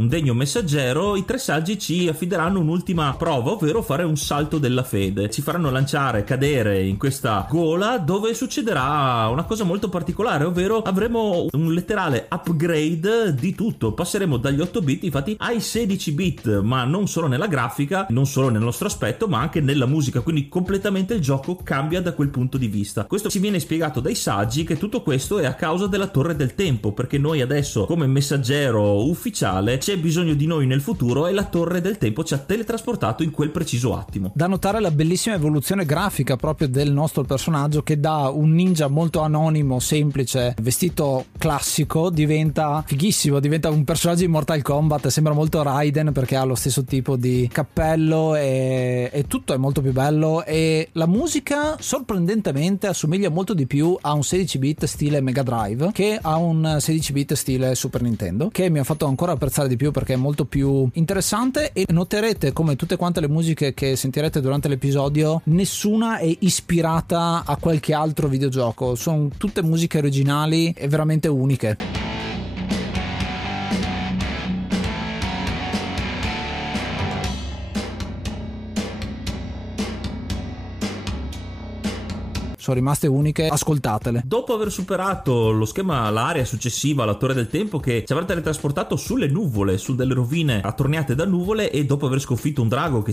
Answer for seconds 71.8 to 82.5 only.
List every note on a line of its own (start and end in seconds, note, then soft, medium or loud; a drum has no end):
71.82 71.94 B0 medium
71.82 71.93 B1 medium
71.82 71.94 F#2 medium
71.94 72.30 A1 loud
71.94 72.31 A2 medium
71.94 72.31 E3 loud
71.94 72.32 A3 medium
71.94 kick loud
72.20 china medium
72.31 72.55 B0 medium
72.31 72.52 B1 medium
72.31 72.52 F#2 medium
72.57 72.69 B0 medium
72.57 72.69 B1 medium
72.57 72.69 F#2 medium
72.70 72.82 B0 medium
72.70 72.81 B1 medium
72.70 72.81 F#2 medium
72.70 snare loud
72.70 china medium
72.82 72.94 B0 medium
72.82 72.95 B1 medium
72.82 72.94 F#2 medium
72.95 73.18 F#1 medium
72.95 73.19 F#2 medium
72.95 73.20 C#3 medium
72.95 73.20 F#3 loud
72.95 kick loud
73.20 73.44 B0 medium
73.20 73.44 B1 medium
73.20 73.45 F#2 loud
73.20 73.45 B2 loud
73.20 kick loud
73.20 china medium
73.45 73.69 G1 loud
73.45 73.69 G2 medium
73.45 73.70 D3 medium
73.45 73.70 G3 medium
73.70 73.82 B0 medium
73.70 73.81 B1 medium
73.70 73.82 F#2 medium
73.70 snare loud
73.70 china medium
73.82 74.06 B0 loud
73.82 74.07 B1 medium
73.82 74.08 F#2 medium
73.82 74.08 B2 medium
73.82 kick loud
74.08 74.20 B0 medium
74.08 74.19 B1 medium
74.08 74.20 F#2 medium
74.20 74.32 C#1 loud
74.20 74.32 C#2 medium
74.20 74.33 G#2 loud
74.20 kick loud
74.20 china medium
74.33 74.45 A1 medium
74.33 74.45 A2 medium
74.33 74.45 E3 loud
74.46 74.69 B0 medium
74.46 74.66 B1 medium
74.46 74.66 F#2 medium
74.71 74.83 B0 medium
74.71 74.84 B1 medium
74.71 74.84 F#2 medium
74.71 snare loud
74.71 china medium
74.84 75.19 A1 medium
74.84 75.21 A2 medium
74.84 75.22 E3 loud
74.84 75.22 A3 medium
74.84 kick loud
75.21 75.45 F#1 medium
75.21 75.46 F#2 medium
75.21 75.47 C#3 medium
75.21 75.47 F#3 medium
75.21 kick loud
75.21 china medium
75.47 75.59 E1 loud
75.47 75.59 E2 medium
75.47 75.59 B2 loud
75.47 kick loud
75.59 75.95 F#1 medium
75.59 75.97 F#2 medium
75.59 75.97 C#3 medium
75.59 75.97 F#3 medium
75.72 snare loud
75.72 china medium
75.97 76.21 B0 medium
75.97 76.22 B1 medium
75.97 76.23 F#2 medium
75.97 76.24 B2 medium
75.97 kick loud
76.22 76.70 D1 loud
76.22 76.72 D2 loud
76.22 76.73 A2 loud
76.22 76.73 D3 loud
76.22 kick loud
76.22 china medium
76.73 76.97 B0 loud
76.73 76.98 B1 medium
76.73 76.98 F#2 medium
76.73 76.99 B2 medium
76.73 snare medium
76.86 high tom medium
76.98 77.23 G1 medium
76.98 77.23 G2 medium
76.98 77.24 D3 medium
76.98 77.24 G3 medium
76.98 mid tom medium
77.11 floor tom loud
77.24 77.48 B0 medium
77.24 kick loud
77.24 crash loud
77.49 77.73 B0 medium
77.75 77.99 B0 medium
77.75 snare medium
77.75 ride bell medium
78.00 78.24 B0 medium
78.00 kick medium
78.25 78.50 B0 medium
78.25 kick medium
78.25 ride bell medium
78.51 78.75 B0 medium
78.76 79.24 B0 medium
78.76 snare loud
78.76 ride bell medium
79.02 kick medium
79.27 79.52 B0 medium
79.27 kick loud
79.27 ride bell medium
79.53 79.77 B0 medium
79.78 80.03 B0 medium
79.78 snare loud
79.78 ride bell medium
80.04 80.29 B0 medium
80.04 kick medium
80.30 80.54 F#1 medium
80.30 kick loud
80.30 ride bell medium
80.56 80.80 B0 medium
80.81 81.05 G1 medium
80.81 snare medium
80.81 ride bell medium
81.07 81.31 C#1 medium
81.07 kick medium
81.32 81.57 B0 medium
81.32 ride bell medium
81.58 81.82 B0 medium
81.84 82.08 B0 medium
81.84 snare medium
81.84 ride bell medium
82.10 82.34 B0 medium
82.10 kick medium
82.35 82.54 B0 medium
82.35 kick loud
82.35 ride bell medium